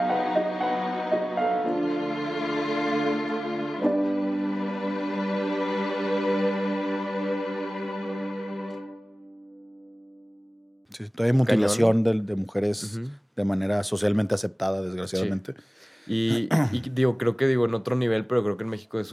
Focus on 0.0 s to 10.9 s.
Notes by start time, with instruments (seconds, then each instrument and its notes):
Already playing: string section F#3 B3 D#4, upright piano F#3 B3 D#4 F#4 G#4 D#5 F5
0.09 upright piano B4 F#5
0.35 upright piano F#4 D#5
0.61 upright piano B4 F#5
1.11 upright piano F#4 D#5
1.37 upright piano A4 F5
1.64 string section D3 A3 F4, upright piano F3 A3 D4
3.82 upright piano G2 B3 D4 G4 D5, string section G3 D4 B4